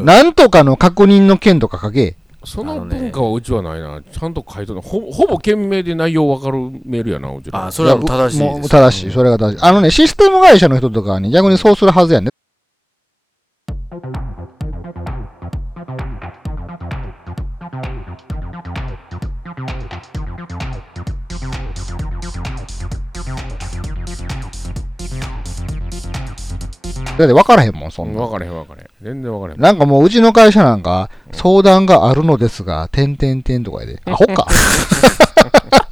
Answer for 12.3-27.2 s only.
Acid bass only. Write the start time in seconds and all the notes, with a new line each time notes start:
13.68 F2
13.91 F3
14.03 C3
14.26 F2
14.38 F2
14.61 D#3
14.73 F2
14.84 F3
14.96 F2
15.07 C3
15.19 F2
15.42 F2
15.53 F2
15.76 F3
15.88 C3
16.11 F2
16.22 F2
16.45 D#3
16.57 F2
16.68 F3
16.80 F2
16.91 C3
17.03 F2
17.26 F2
17.38 F2
17.61 F3
17.73 C3
17.96 F2
18.07 F2
18.30 D#3
18.42 F2
18.53 F3
18.65 F2
18.76 C3
18.88 F2
19.11 F2
19.22 F2
19.45 F3
19.57 C3
19.80 F2
19.91 F2
20.15 D#3
20.26 F2
20.38 F3
20.49 F2
20.61 C3
20.73 F2
20.96 F2
21.07 F2
21.30 F3
21.42 C3
21.65 F2
21.76 F2
21.88 F2
21.99 D#3
22.11 F2
22.22 F3
22.34 F2
22.45 C3
22.57 F2
22.80 F2
22.92 F2
23.15 F3
23.27 C3
23.50 F2
23.61 F2
23.73 F2
23.84 D#3
23.96 F2
24.07 F3
24.19 F2
24.30 C3
24.42 F2
24.65 F2
24.76 F2
24.99 F3
25.11 C3
25.34 F2
25.45 F2
25.57 F2
25.69 D#3
25.80 F2
25.92 F3
26.03 F2
26.15 C3
26.27 F2
26.50 F2
26.61 F2
26.84 F3
26.96 C3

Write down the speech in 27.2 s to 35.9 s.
だって分からへんもん、そんな。分かれへん分かれへん。全然分かれへん。なんかもううちの会社なんか、相談があるのですが、てんてんてんとかやで。アホか。